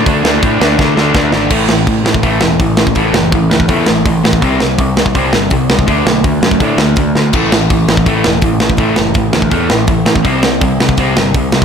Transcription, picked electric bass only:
X:1
M:4/4
L:1/8
Q:1/4=165
K:Dlyd
V:1 name="Picked electric bass" clef=bass
D,, D,, A,, D,, D,, D,, D,, G,,, | A,,,2 A,,, A,,, A,,, E,,, A,,, A,,, | A,,, F,,, A,,, D,, E,, A,,, A,,, A,,, | =C,,2 C,, C,, C,, =G,,, C,, ^C,, |
D,, B,,, D,, F,, A,, D,, D,, D,, | A,,,2 A,,, A,,, A,,, E,,, A,,, A,,, | A,,, F,,, A,,, D,, E,, A,,, A,,, A,,, | =C,,2 C,, C,, C,, =G,,, C,, C,, |]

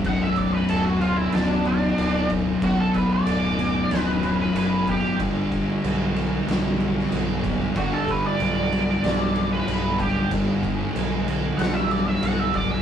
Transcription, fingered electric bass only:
X:1
M:4/4
L:1/8
Q:1/4=94
K:Bm
V:1 name="Fingered electric bass" clef=bass
B,,,,2 D,,,2 D,,,2 D,,,2 | B,,,,2 D,,,2 D,,,2 F,,,2 | G,,,2 B,,,2 B,,,2 B,,,2 | G,,,2 B,,,2 B,,,2 B,,,2 |
G,,,2 B,,,2 B,,,2 B,,,2 |]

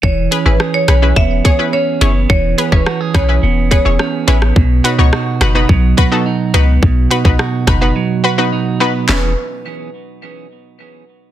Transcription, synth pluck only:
X:1
M:4/4
L:1/16
Q:1/4=106
K:E
V:1 name="Synth pluck"
z2 [GB] [CEGB] z2 [GB] [CEGB] z2 [Gc] [CEGB] z2 [CEGc] z | z2 [GB] [CEGc] z2 [GB] [CEGB] z2 [GB] [CEGc] z2 [CEGB] z | z2 [FB] [B,DFc] z2 [FB] [B,DFB] z2 [FB] [B,DFA] z2 [B,DFB] z | z2 [FB] [B,DFB] z2 [FB] [B,DFB] z2 [FB] [B,DFB] z2 [B,DFB] z |
[CEGB]2 z12 z2 |]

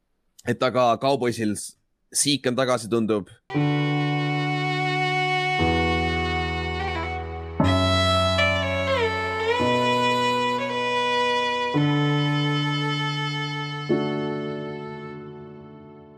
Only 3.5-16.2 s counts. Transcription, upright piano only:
X:1
M:4/4
L:1/8
Q:1/4=58
K:D
V:1 name="Upright piano" clef=bass
D,4 E,,4 | F,,4 B,,4 | D,4 [A,DF]4 |]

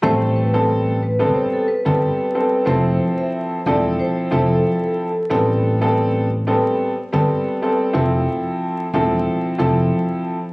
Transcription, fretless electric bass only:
X:1
M:4/4
L:1/16
Q:"Swing 16ths" 1/4=91
K:Am
V:1 name="Fretless electric bass" clef=bass
A,,,8 z3 G,,, z4 | F,,,2 z4 E,,,2 z2 F,,,2 z4 | A,,,8 z3 G,,, z4 | F,,,2 z4 E,,,2 z2 F,,,2 z4 |]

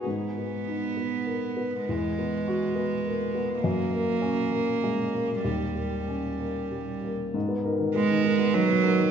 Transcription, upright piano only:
X:1
M:3/4
L:1/16
Q:1/4=99
K:G#m
V:1 name="Upright piano"
G,,2 B,2 D2 B,2 A2 B,2 | E,,2 B,2 F2 B,2 A,2 B,2 | F,,2 A,2 C2 A,2 G,2 A,2 | D,,2 A,2 C2 A,2 =G,2 A,2 |
G,, B, [DA] D, B, D, [DA] B, D, B, [DA] D, |]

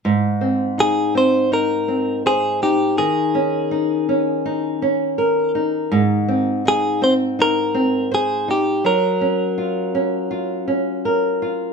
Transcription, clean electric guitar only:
X:1
M:4/4
L:1/8
Q:"Swing 16ths" 1/4=82
K:Ab
V:1 name="Clean electric guitar"
z2 A c B2 A G | A6- A z | z2 A c B2 A G | B6- B z |]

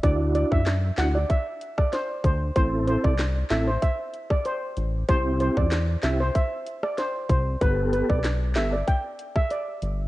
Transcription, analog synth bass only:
X:1
M:4/4
L:1/16
Q:1/4=95
K:Ador
V:1 name="Analog synth bass" clef=bass
D,,3 F,,3 D,,2 z6 D,,2 | A,,,3 C,,3 A,,,2 z6 A,,,2 | C,,3 E,,3 C,,2 z6 C,,2 | G,,,3 B,,,3 G,,,2 z6 G,,,2 |]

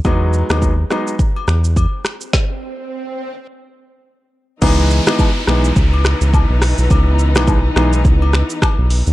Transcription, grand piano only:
X:1
M:4/4
L:1/16
Q:"Swing 16ths" 1/4=105
K:C#m
V:1 name="Grand piano"
[F,G,B,D]3 [F,G,B,D] z2 [F,G,B,D]2 z8 | z16 | [E,G,B,D]3 [E,G,B,D] z2 [E,G,B,D]2 z8 | z3 [E,G,B,D] z2 [E,G,B,D]2 z8 |]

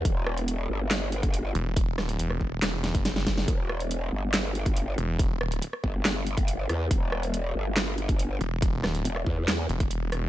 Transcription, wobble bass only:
X:1
M:4/4
L:1/8
Q:1/4=140
K:Em
V:1 name="Wobble bass" clef=bass
E,,,3 G,,,4 z | z8 | E,,,3 G,,,4 z | z3 G,,,4 E,, |
E,,,3 G,,,4 z | z2 E,,, E,,2 z3 |]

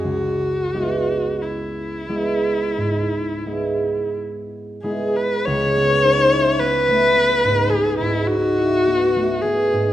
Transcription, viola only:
X:1
M:4/4
L:1/16
Q:1/4=51
K:C#m
V:1 name="Viola"
F4 E8 z2 G B | c4 B4 G E F4 G2 |]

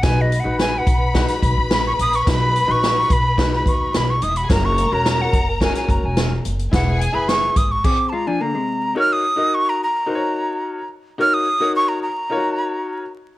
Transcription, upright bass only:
X:1
M:4/4
L:1/16
Q:1/4=108
K:B
V:1 name="Upright bass" clef=bass
B,,,3 A,,,3 B,,,3 z B,,, A,,,3 A,,,2 | B,,,3 A,,,3 B,,,4 D,,2 B,,,2 E,,,2 | F,,,3 E,,,3 F,,,3 z F,,, E,,,3 F,,,2 | E,,,3 F,,,3 G,,,2 z8 |
[K:Ebdor] z16 | z16 |]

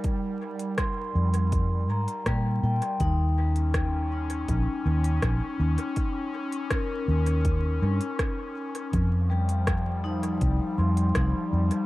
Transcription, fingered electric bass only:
X:1
M:4/4
L:1/8
Q:1/4=81
K:Ebmix
V:1 name="Fingered electric bass" clef=bass
z3 F,,2 A,, B,, B,, | E,,4 B,,, E,, B,,, E,, | z3 E,,2 G,, z2 | F,,4 C,, F,, C,, F,, |]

